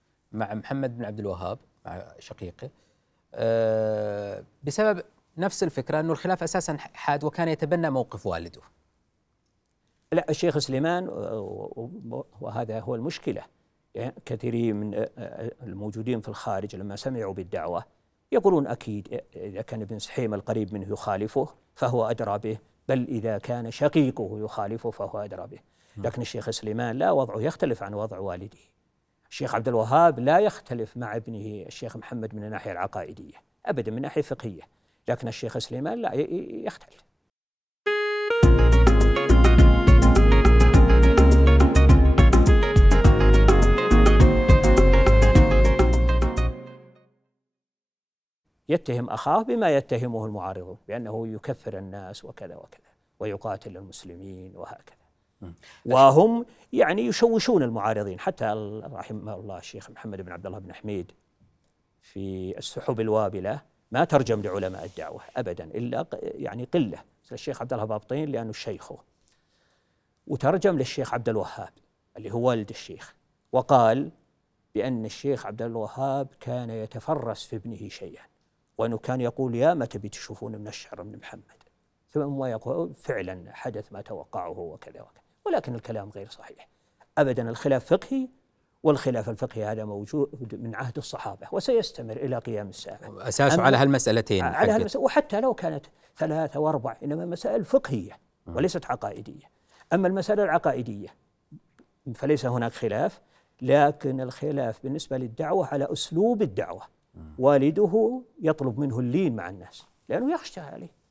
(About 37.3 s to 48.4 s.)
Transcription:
37.87 G#4
38.30 A#4
38.43 A#1 C#3 G#3 A#3 C4 C#4 F4, kick, low conga, shaker
38.59 C4 G#4
38.72 C#4 A#4, high bongo, low bongo, shaker
38.86 G#1 G#3 C4 C#4 F4 G#4, cross-stick, shaker
39.01 high bongo, shaker
39.16 F4 C#5
39.29 A#1 G#3 C4 C#4 F4, high bongo, shaker
39.44 F#4 D#5, cross-stick, shaker
39.58 G#3 C4 C#4 F4, kick, low conga, shaker
39.87 A#1 F4 C#5, kick, low bongo, low conga, shaker
40.02 G#3 C4 C#4 F4, shaker
40.15 G#1 G#4, cross-stick, high bongo, shaker
40.32 C#4 A#4
40.45 A#1, cross-stick, shaker
40.60 C4 G#4, low bongo, shaker
40.73 A#1 G#3 C4 C#4 F4 A#4, kick, low conga, shaker
40.90 C4 G#4
41.03 C#4 A#4, high bongo, low bongo, shaker
41.17 C#2 G#3 C4 C#4 F4, cross-stick, shaker
41.31 high bongo, shaker
41.47 F4 C#5
41.60 G#3 C4 C#4 F4, cross-stick, high bongo, shaker
41.75 C#2 F#4 D#5, shaker
41.89 G#3 C4 C#4 F4, kick, low conga, shaker
42.18 A#1 F4 C#5, kick, cross-stick, low bongo, low conga, shaker
42.33 G#3 C4 C#4 F4, cross-stick, shaker
42.46 G#4, kick, high bongo, shaker
42.63 C#4 A#4
42.76 F#1, kick, shaker
42.91 C4 G#4 A#4, low bongo, shaker
43.04 G#1 C3 F#3 A#3 C4 D#4 F#4, kick, low conga, shaker
43.20 C4 G#4
43.34 C#4 A#4, high bongo, low bongo, shaker
43.48 F#1 A#3 C4 D#4 F#4 G#4, cross-stick, shaker
43.62 high bongo, shaker
43.78 D#4 C5
43.91 G#1 A#3 C4 D#4 F#4, high bongo, shaker
44.06 F#4 D#5, cross-stick, shaker
44.20 A#3 C4 D#4 F#4 C5, kick, low conga, shaker
44.49 G#1 D#4 C5, kick, low bongo, low conga, shaker
44.64 A#3 C4 D#4 F#4, shaker
44.77 F#1, cross-stick, high bongo, shaker
44.93 C#4 A#4
45.07 G#1, cross-stick, shaker
45.22 C4 G#4, low bongo, shaker
45.35 G#1 A#3 C4 D#4 F#4, kick, low conga, shaker
45.51 C4 G#4
45.65 C#4 A#4, high bongo, low bongo, shaker
45.79 A#1 A#3 C4 D#4 F#4, cross-stick, shaker
45.93 high bongo, shaker
46.09 D#4 C5
46.22 A#3 C4 D#4 F#4, cross-stick, high bongo, shaker
46.37 A#1 F#4 D#5, shaker

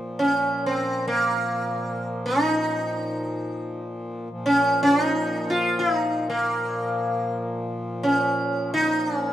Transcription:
Already playing: A#2 F3
0.19 C#4
0.66 C4
1.08 A#3
2.26 D#4
4.30 A#2 F3
4.46 C#4
4.83 C#4
5.03 D#4
5.50 F4
5.79 D#4
6.30 A#3
8.03 C#4
8.74 D#4
9.17 C#4

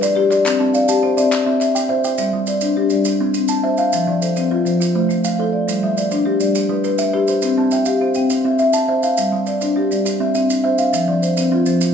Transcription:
Already playing: B4
0.02 D5, clap, maracas
0.15 G4 B4
0.31 D5, clap, maracas
0.45 C4 B4, clap, maracas
0.59 C4 A5
0.73 D5 F5, maracas
0.88 G4 A5, maracas
1.03 G4 C5
1.17 C4 D5 E5, maracas
1.32 C5, clap, maracas
1.45 C4 E5
1.60 E5, clap, maracas
1.75 G5, maracas
1.89 C5 E5
2.04 G5, maracas
2.18 G3 E5, maracas
2.33 G3 E5
2.47 B4 D5, maracas
2.61 D4 C5, maracas
2.76 D4 G4
2.90 G3 D5, maracas
3.05 G4, maracas
3.21 C4
3.34 C4, maracas
3.48 A5, maracas
3.63 C5 E5
3.77 F5, maracas
3.93 F3 E5, maracas
4.07 F3 D5
4.22 A4 C5, maracas
4.36 C4 B4, maracas
4.51 C4 F4
4.65 F3 C5, maracas
4.80 F4, maracas
4.94 A3 C5
5.09 A3, maracas
5.24 F5, maracas
5.39 A4 C5
5.53 D5
5.68 G3 C5, maracas
5.83 G3 E5
5.97 B4 D5, maracas
6.11 D4 C5, maracas
6.25 D4 G4
6.40 G3 D5, maracas
6.55 G4, maracas
6.69 G3 B4
6.84 B4, maracas
6.98 E5, maracas
7.13 G4 B4
7.28 C5, maracas
7.42 C4 B4, maracas
7.57 C4 A5
7.71 E5 G5, maracas
7.85 G4 F5, maracas
8.01 G4 C5
8.14 C4 G5, maracas
8.30 C5, maracas
8.45 C4 E5
8.59 E5, maracas
8.73 A5, maracas
8.88 C5 E5
9.03 F5, maracas
9.17 G3 E5, maracas
9.32 G3 E5
9.47 B4 D5, maracas
9.61 D4 C5, maracas
9.76 D4 G4
9.91 G3 D5, maracas
10.05 G4, maracas
10.20 C4 E5
10.35 C4 E5, maracas
10.50 maracas
10.64 C5 E5
10.78 F5, maracas
10.93 F3 E5, maracas
11.08 F3 D5
11.22 C5, maracas
11.37 C4 B4, maracas
11.52 C4 F4
11.66 F3 C5, maracas
11.81 F4, maracas

